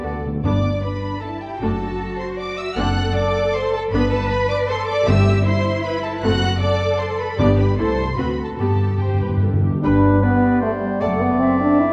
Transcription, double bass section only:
0.03 D2
0.44 G1
1.61 F#1
2.77 F#1
3.92 G1
5.07 G1
6.22 F#1
7.39 G1
7.78 C2
8.19 D2
8.59 G2
9.83 G1
11.01 F#1

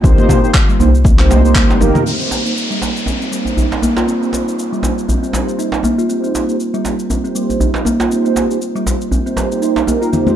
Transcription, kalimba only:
0.04 C4
0.18 C4
0.69 G3
1.05 C4
1.19 C4
1.30 G3
1.55 A#3
1.81 D#4
1.95 D#4
2.06 C4
2.20 C4
2.71 G3
3.07 C4
3.21 C4
3.32 G3
3.57 D#4
3.82 A#3
3.97 F4
4.07 C4
4.22 C4
4.72 G3
5.08 C4
5.23 C4
5.34 G3
5.59 D#4
5.84 A#3
5.98 F4
6.09 C4
6.24 C4
6.74 G3
7.10 C4
7.24 C4
7.35 G3
7.60 D#4
7.86 A#3
8.00 F4
8.11 C4
8.25 C4
8.75 G3
9.12 C4
9.26 C4
9.37 G3
9.62 D#4
9.87 A#3
10.02 F4
10.13 C4
10.27 C4

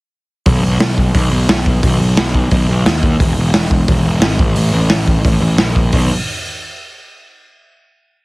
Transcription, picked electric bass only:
0.47 B1
0.63 B1
0.80 B1
1.15 B1
1.31 B1
1.49 B1
1.83 B1
2.00 B1
2.17 B1
2.51 B1
2.69 B1
2.86 D#2
3.20 E1
3.37 E1
3.53 E1
3.88 E1
4.05 E1
4.22 G#1
4.39 A1
4.57 A1
4.73 A1
4.90 A1
5.25 A1
5.41 A1
5.59 A#1
5.93 B1

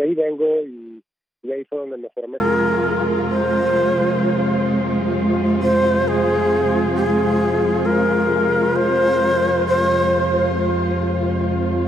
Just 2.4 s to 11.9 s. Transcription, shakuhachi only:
Already playing: A#4
3.30 C5
5.63 C5
6.08 G#4
6.96 G#4
7.85 A#4
8.76 C5
9.67 C5

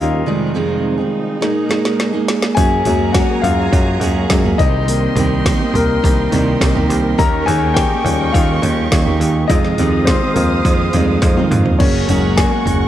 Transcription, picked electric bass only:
Already playing: D#2
2.57 F#2
2.86 F#2
3.44 F#2
3.73 F#2
4.00 F#2
4.30 F#2
4.59 C2
5.16 C2
5.74 C2
6.04 C2
6.32 C2
6.61 C2
6.90 C2
7.19 D#2
7.47 D#2
8.05 D#2
8.35 D#2
8.62 D#2
8.92 D#2
9.20 D#2
9.50 F2
9.79 F2
10.36 F2
10.65 F2
10.94 F2
11.22 F2
11.51 F2
11.80 F#1
12.08 F#1
12.66 F#1

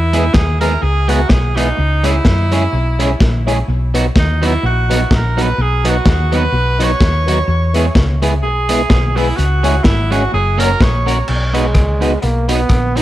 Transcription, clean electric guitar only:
0.13 G#3 B3 E4 G#4
0.61 G#3 B3 E4 G#4
1.08 G#3 B3 E4 G#4
1.30 muted clean electric guitar stroke
1.56 G#3 B3 E4 G#4
2.04 G#3 C#4 E4 G#4
2.52 G#3 C#4 E4 G#4
2.99 G#3 C#4 E4 G#4
3.47 G#3 C#4 E4 G#4
3.94 F#3 B3 D#4 F#4
4.42 F#3 B3 D#4 F#4
4.90 F#3 B3 D#4 F#4
5.11 muted clean electric guitar stroke
5.37 F#3 B3 D#4 F#4
5.84 F#3 B3 D#4 F#4
6.32 F#3 B3 D#4 F#4
6.80 F#3 B3 D#4 F#4
7.28 F#3 B3 D#4 F#4
7.75 G#3 B3 E4 G#4
8.22 G#3 B3 E4 G#4
8.69 G#3 B3 E4 G#4
8.89 muted clean electric guitar stroke
9.16 G#3 B3 E4 G#4
9.63 G#3 C#4 E4 G#4
10.11 G#3 C#4 E4 G#4
10.58 A#3 C#4 F#4 A#4
11.06 A#3 C#4 F#4 A#4
11.53 B3 D#4 F#4 B4
12.01 B3 D#4 F#4 B4
12.49 B3 D#4 F#4 B4
12.96 B3 D#4 F#4 B4

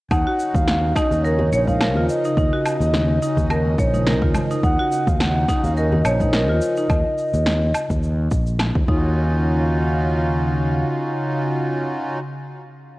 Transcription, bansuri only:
0.11 F#5
0.55 F5
0.96 D#5
1.24 C#5
1.67 F5
2.08 D#5
4.64 F#5
5.08 F5
5.21 F#5
5.60 F5 F#5
5.77 D#5

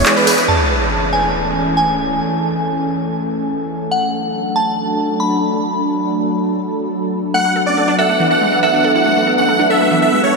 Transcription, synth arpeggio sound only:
0.06 G#4
0.16 D4
0.27 G#4
0.38 E4
7.34 A3
7.45 A3
7.56 A4
7.66 C#4
7.77 A4
7.88 D4
7.99 A4
8.09 A3
8.20 E3
8.31 A4
8.41 G#3
8.52 A4
8.63 A4
8.74 D4
8.84 A4
8.95 E4
9.06 A3
9.16 A3
9.27 A4
9.38 C#4
9.49 A4
9.59 D4
9.70 A4
9.81 A3
9.91 E3
10.02 A4
10.13 G#3
10.24 A4

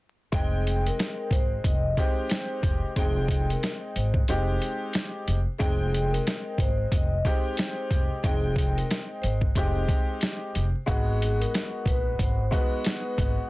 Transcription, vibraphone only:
0.32 G#4
0.87 A#4
1.32 C5
1.64 D#5
1.97 C5
2.97 G#4
3.51 A#4
3.96 C5
5.59 G#4
6.11 A#4
6.59 C5
6.95 D#5
7.27 C5
8.23 G#4
8.75 A#4
9.22 C5
10.89 G#4
11.39 A#4
11.86 B4
12.20 C5
12.52 B4

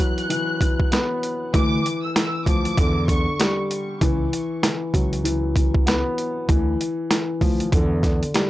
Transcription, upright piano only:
Already playing: E3
0.00 F#3
0.30 E3
0.62 E3
0.92 B3
1.54 E3
2.16 E3
2.47 F3
2.78 D3
3.08 D3
3.39 G3
4.02 E3
4.63 E3
4.93 F#3
5.24 E3
5.56 E3
5.86 B3
6.49 E3
7.11 E3
7.41 F3
7.73 D3
8.03 D3
8.34 G3

